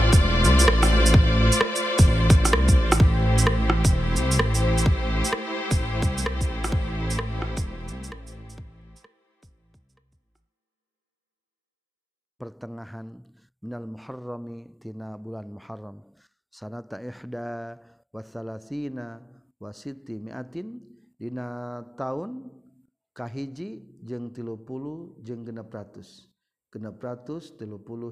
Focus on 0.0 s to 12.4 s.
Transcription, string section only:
0, 0, Header, 1, 2, 480
1, 0, Start_track
1, 0, Key_signature, 0, "minor"
1, 0, Tempo, 465116
1, 1172, Time_signature, 4, 2, 24, 8
1, 12789, End_track
2, 0, Start_track
2, 0, Title_t, "String section"
2, 0, Program_c, 0, 48
2, 0, Note_on_c, 0, 57, 82
2, 0, Note_on_c, 0, 65, 78
2, 0, Note_on_c, 0, 72, 94
2, 0, Note_on_c, 0, 74, 91
2, 3053, Note_off_c, 0, 65, 0
2, 3053, Note_off_c, 0, 72, 0
2, 3054, Note_off_c, 0, 57, 0
2, 3054, Note_off_c, 0, 74, 0
2, 3097, Note_on_c, 0, 67, 73
2, 3100, Note_on_c, 0, 64, 72
2, 3104, Note_on_c, 0, 57, 79
2, 3106, Note_on_c, 0, 72, 88
2, 10733, Note_off_c, 0, 67, 0
2, 10735, Note_off_c, 0, 64, 0
2, 10737, Note_off_c, 0, 57, 0
2, 10738, Note_off_c, 0, 72, 0
2, 12789, End_track
0, 0, End_of_file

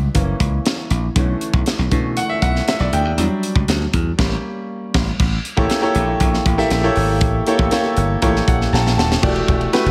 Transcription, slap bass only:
0, 0, Header, 1, 2, 480
1, 0, Start_track
1, 0, Tempo, 504626
1, 1104, Time_signature, 4, 2, 24, 8
1, 9419, End_track
2, 0, Start_track
2, 0, Title_t, "Slap bass"
2, 0, Program_c, 0, 36
2, 140, Note_on_c, 0, 30, 105
2, 311, Note_off_c, 0, 30, 0
2, 382, Note_on_c, 0, 37, 83
2, 552, Note_off_c, 0, 37, 0
2, 860, Note_on_c, 0, 34, 84
2, 1031, Note_off_c, 0, 34, 0
2, 1102, Note_on_c, 0, 35, 106
2, 1272, Note_off_c, 0, 35, 0
2, 1461, Note_on_c, 0, 35, 90
2, 1547, Note_off_c, 0, 35, 0
2, 1699, Note_on_c, 0, 35, 96
2, 1786, Note_off_c, 0, 35, 0
2, 1823, Note_on_c, 0, 47, 99
2, 2077, Note_off_c, 0, 47, 0
2, 2301, Note_on_c, 0, 35, 90
2, 2471, Note_off_c, 0, 35, 0
2, 2663, Note_on_c, 0, 35, 83
2, 2748, Note_off_c, 0, 35, 0
2, 2784, Note_on_c, 0, 38, 91
2, 2902, Note_off_c, 0, 38, 0
2, 2902, Note_on_c, 0, 39, 80
2, 2987, Note_off_c, 0, 39, 0
2, 3022, Note_on_c, 0, 40, 110
2, 3107, Note_off_c, 0, 40, 0
2, 3383, Note_on_c, 0, 37, 79
2, 3468, Note_off_c, 0, 37, 0
2, 3502, Note_on_c, 0, 38, 88
2, 3671, Note_off_c, 0, 38, 0
2, 3744, Note_on_c, 0, 40, 91
2, 3913, Note_off_c, 0, 40, 0
2, 3981, Note_on_c, 0, 33, 109
2, 4145, Note_off_c, 0, 33, 0
2, 4701, Note_on_c, 0, 33, 110
2, 4865, Note_off_c, 0, 33, 0
2, 4943, Note_on_c, 0, 33, 102
2, 5112, Note_off_c, 0, 33, 0
2, 5302, Note_on_c, 0, 33, 70
2, 5387, Note_off_c, 0, 33, 0
2, 5661, Note_on_c, 0, 34, 94
2, 5831, Note_off_c, 0, 34, 0
2, 5901, Note_on_c, 0, 34, 107
2, 6071, Note_off_c, 0, 34, 0
2, 6141, Note_on_c, 0, 33, 90
2, 6311, Note_off_c, 0, 33, 0
2, 6379, Note_on_c, 0, 34, 101
2, 6549, Note_off_c, 0, 34, 0
2, 6623, Note_on_c, 0, 32, 91
2, 6862, Note_off_c, 0, 32, 0
2, 6862, Note_on_c, 0, 33, 107
2, 7031, Note_off_c, 0, 33, 0
2, 7218, Note_on_c, 0, 33, 89
2, 7304, Note_off_c, 0, 33, 0
2, 7580, Note_on_c, 0, 31, 93
2, 7750, Note_off_c, 0, 31, 0
2, 7819, Note_on_c, 0, 33, 95
2, 7990, Note_off_c, 0, 33, 0
2, 8062, Note_on_c, 0, 34, 89
2, 8231, Note_off_c, 0, 34, 0
2, 8299, Note_on_c, 0, 34, 108
2, 8539, Note_off_c, 0, 34, 0
2, 8539, Note_on_c, 0, 27, 87
2, 8709, Note_off_c, 0, 27, 0
2, 8780, Note_on_c, 0, 28, 104
2, 8950, Note_off_c, 0, 28, 0
2, 9022, Note_on_c, 0, 28, 87
2, 9191, Note_off_c, 0, 28, 0
2, 9376, Note_on_c, 0, 30, 92
2, 9419, Note_off_c, 0, 30, 0
2, 9419, End_track
0, 0, End_of_file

